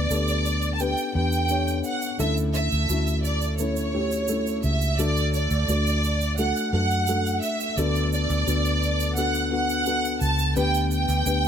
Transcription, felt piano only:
0.00 0.41 D3 medium
0.00 0.10 B3 loud
0.00 0.11 D4 medium
0.00 0.10 G4 medium
0.00 0.81 B4 loud
0.10 0.66 B3 medium
0.10 0.67 D4 medium
0.10 0.66 G4 medium
0.10 0.67 A4 medium
0.80 1.08 B3 medium
0.80 1.08 D4 medium
0.80 1.08 G4 medium
0.80 1.08 B4 medium
1.15 1.43 B3 medium
1.15 1.43 D4 medium
1.15 1.43 G4 medium
1.15 1.43 B4 medium
1.50 2.06 B3 medium
1.50 2.06 D4 medium
1.50 2.06 G4 medium
1.50 2.06 C#5 medium
2.19 3.20 D3 medium
2.19 2.75 A3 medium
2.19 2.76 C#4 medium
2.19 2.76 E4 medium
2.19 2.76 A4 loud
2.89 3.45 A3 medium
2.89 3.45 C#4 medium
2.89 3.46 E4 medium
2.89 3.46 F#4 medium
3.59 3.87 A3 medium
3.59 3.87 C#4 medium
3.59 3.87 E4 medium
3.59 3.88 A4 medium
3.94 4.22 A3 medium
3.94 4.22 C#4 medium
3.94 4.22 E4 medium
3.94 4.22 G4 medium
4.29 4.85 A3 medium
4.29 4.85 C#4 medium
4.29 4.85 E4 medium
4.29 4.85 A4 medium
4.99 5.99 D3 medium
4.99 5.55 A3 medium
4.99 5.55 D4 medium
4.99 5.55 F#4 medium
4.99 5.55 A4 loud
5.68 6.24 A3 medium
5.68 6.24 D4 medium
5.68 6.25 F#4 medium
5.68 6.25 A4 medium
6.38 6.66 A3 medium
6.38 6.66 D4 medium
6.38 6.66 F#4 medium
6.38 6.66 A4 medium
6.73 7.01 A3 medium
6.73 7.01 D4 medium
6.73 7.01 F#4 medium
6.73 7.01 A4 medium
7.08 7.64 A3 medium
7.08 7.64 D4 medium
7.08 7.64 F#4 medium
7.08 7.64 A4 medium
7.78 8.79 D3 medium
7.78 8.34 B3 medium
7.78 8.34 D4 medium
7.78 8.34 F#4 medium
7.78 8.34 A4 loud
8.47 9.03 B3 medium
8.47 9.03 D4 medium
8.47 9.03 F#4 medium
8.47 9.03 B4 medium
9.17 9.45 B3 medium
9.17 9.45 D4 medium
9.17 9.45 F#4 medium
9.17 9.45 A4 medium
9.51 9.80 B3 medium
9.51 9.80 D4 medium
9.51 9.80 F#4 medium
9.51 9.80 A4 medium
9.86 10.42 B3 medium
9.86 10.43 D4 medium
9.86 10.43 F#4 medium
9.86 10.43 A4 medium
10.56 11.47 D3 medium
10.56 11.12 B3 loud
10.56 11.12 D4 medium
10.56 11.12 G4 medium
10.56 11.12 B4 loud
11.26 11.47 B3 medium
11.26 11.47 D4 medium
11.26 11.47 G4 medium
11.26 11.47 B4 medium

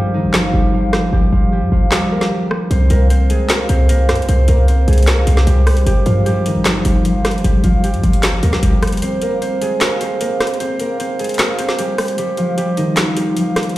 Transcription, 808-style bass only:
0.00 0.25 G2 loud
0.24 0.52 G#1 loud
0.54 1.10 G1 loud
1.13 1.32 G1 loud
1.32 1.64 G1 loud
1.62 1.72 G2 loud
1.72 1.91 G1 loud
2.71 2.90 C2 loud
2.90 3.38 C2 loud
3.69 4.10 C2 loud
4.09 4.20 G2 loud
4.19 4.28 C2 loud
4.29 4.48 C2 loud
4.48 4.86 C2 loud
4.88 5.26 C2 loud
5.27 5.46 C2 loud
5.47 5.85 C2 loud
5.87 6.05 G1 loud
6.06 6.57 G2 loud
6.56 6.84 G#1 loud
6.85 7.42 G1 loud
7.44 7.63 G1 loud
7.64 7.95 G1 loud
7.94 8.03 G2 loud
8.04 8.41 G1 loud
8.43 8.62 D2 loud
8.63 8.94 G1 loud
8.92 9.02 F1 loud

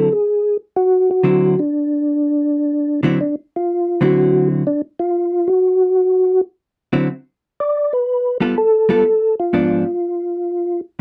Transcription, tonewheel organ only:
0.00 0.13 A4 loud
0.12 0.57 G#4 medium
0.76 1.10 F#4 loud
1.11 1.60 F#4 medium
1.59 3.01 D4 medium
3.21 3.35 D4 medium
3.56 4.05 F4 medium
4.04 4.48 F#4 medium
4.67 4.82 D4 medium
4.99 5.49 F4 loud
5.48 6.41 F#4 loud
7.60 7.94 D5 medium
7.93 8.38 B4 medium
8.58 8.90 A4 loud
8.91 9.35 A4 medium
9.40 10.81 F4 medium

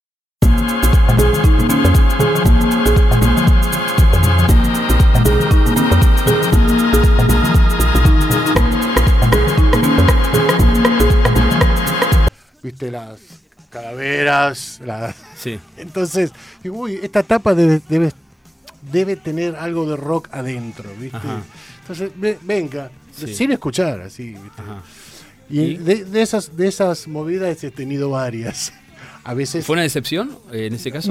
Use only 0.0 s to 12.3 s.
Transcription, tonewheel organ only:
0.42 1.16 C#4 medium
0.42 1.16 F4 medium
0.42 1.16 G#4 medium
0.42 1.16 C5 medium
1.19 1.67 C#4 medium
1.19 1.67 F4 medium
1.19 1.67 G#4 medium
1.19 1.67 C5 medium
1.69 2.43 C#4 medium
1.69 2.43 F4 medium
1.69 2.43 G#4 medium
1.69 2.43 C5 medium
2.45 3.19 C#4 medium
2.45 3.19 F4 medium
2.45 3.19 G#4 medium
2.45 3.19 C5 medium
3.21 4.46 C#4 medium
3.21 4.46 F4 medium
3.21 4.46 G#4 medium
3.21 4.46 C5 medium
4.49 5.23 C4 medium
4.49 5.23 D#4 medium
4.49 5.23 G4 medium
4.49 5.23 A#4 medium
5.25 5.74 C4 medium
5.25 5.74 D#4 medium
5.25 5.74 G4 medium
5.25 5.74 A#4 medium
5.76 6.50 C4 medium
5.76 6.50 D#4 medium
5.76 6.50 G4 medium
5.76 6.50 A#4 medium
6.53 7.27 D#4 medium
6.53 7.27 F4 medium
6.53 7.26 G#4 medium
6.53 7.26 A#4 medium
7.29 8.54 D#4 medium
7.29 8.54 F4 medium
7.29 8.54 G#4 medium
7.29 8.54 A#4 medium
8.56 9.30 C#4 medium
8.56 9.30 F4 medium
8.56 9.30 G#4 medium
8.56 9.30 C5 medium
9.32 9.81 C#4 medium
9.32 9.81 F4 medium
9.32 9.81 G#4 medium
9.32 9.81 C5 medium
9.83 10.57 C#4 medium
9.83 10.57 F4 medium
9.83 10.57 G#4 medium
9.83 10.57 C5 medium
10.59 11.33 C#4 medium
10.59 11.33 F4 medium
10.59 11.33 G#4 medium
10.59 11.33 C5 medium
11.35 12.29 C#4 medium
11.35 12.29 F4 medium
11.35 12.29 G#4 medium
11.35 12.29 C5 loud

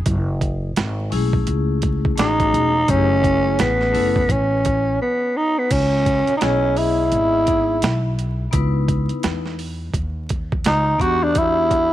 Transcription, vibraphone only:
1.10 1.19 G#3 medium
1.10 2.12 C#4 medium
1.10 2.12 E4 medium
1.10 2.13 G#4 medium
1.16 2.15 A3 medium
2.16 2.69 A3 medium
2.16 2.70 C#4 medium
2.16 2.71 F#4 medium
2.16 2.71 G#4 medium
2.86 3.88 A3 medium
2.86 3.88 C#4 medium
2.86 3.89 E4 medium
2.86 2.97 G4 medium
2.96 3.93 G#4 medium
3.92 4.20 A3 medium
3.92 4.21 C#4 medium
3.92 4.22 E4 medium
3.92 4.22 A4 medium
6.39 7.41 B3 medium
6.39 7.42 E4 medium
6.39 7.43 G#4 medium
6.39 7.41 D#5 medium
7.45 7.73 B3 medium
7.45 7.74 D#4 medium
7.45 7.75 E4 medium
7.45 7.75 G#4 medium
8.51 9.53 B3 medium
8.51 9.53 D#4 medium
8.51 9.54 E4 medium
8.51 9.54 B4 medium
10.98 11.92 B3 medium
10.98 11.92 D4 medium
10.98 11.92 F#4 medium
10.98 11.92 G4 medium

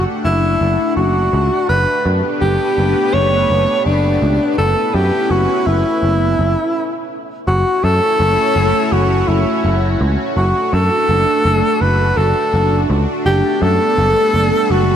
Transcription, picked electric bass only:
0.25 0.55 F#1 medium
0.61 0.76 F#1 medium
0.97 1.27 F#1 medium
1.33 1.48 C#2 loud
1.69 1.84 F#1 medium
2.06 2.21 F#2 medium
2.42 2.57 F#1 medium
2.78 2.93 F#1 medium
3.14 3.44 F#1 medium
3.50 3.65 F#1 medium
3.86 4.16 F#1 medium
4.22 4.37 C#2 loud
4.58 4.73 F#1 loud
4.94 5.10 F#2 medium
5.31 5.46 F#1 medium
5.67 5.82 F#1 medium
6.03 6.33 F#1 medium
6.39 6.54 F#1 medium
7.48 7.63 F#1 medium
7.84 7.99 F#2 medium
8.20 8.35 F#1 medium
8.56 8.71 F#1 medium
8.92 9.22 F#1 medium
9.28 9.43 F#1 medium
9.64 9.95 F#1 medium
10.01 10.16 C#2 loud
10.37 10.52 F#1 loud
10.73 10.88 F#2 medium
11.09 11.24 F#1 medium
11.45 11.60 F#1 medium
11.81 12.11 F#1 medium
12.17 12.32 F#1 medium
12.54 12.84 F#1 medium
12.90 13.05 C#2 loud
13.26 13.41 F#1 loud
13.62 13.77 F#2 medium
13.98 14.13 F#1 medium
14.34 14.49 F#1 medium
14.70 14.95 F#1 medium

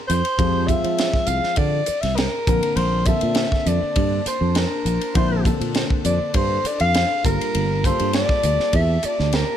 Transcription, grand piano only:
0.39 0.66 F3 medium
0.39 0.66 G#3 medium
0.39 0.66 C4 medium
0.39 0.66 G4 medium
0.69 1.77 F3 medium
0.69 1.77 G#3 medium
0.69 1.77 C4 medium
0.69 1.78 F4 medium
2.47 3.02 D3 medium
2.47 3.02 A#3 medium
2.47 3.02 C4 medium
2.47 3.02 A#4 medium
3.08 4.16 D3 medium
3.08 4.16 A#3 medium
3.08 4.16 C4 medium
3.08 4.16 A4 medium
5.15 5.42 D3 medium
5.15 5.42 A#3 medium
5.15 5.43 C4 medium
5.15 5.43 E4 medium
5.45 6.54 D3 medium
5.45 6.54 A#3 medium
5.45 6.54 C4 medium
5.45 6.55 A4 medium
7.24 7.78 G3 medium
7.24 7.79 A#3 medium
7.24 7.79 F4 medium
7.24 7.79 A#4 medium
7.85 8.93 G3 medium
7.85 8.94 A#3 medium
7.85 8.94 F4 medium
7.85 8.94 A4 medium

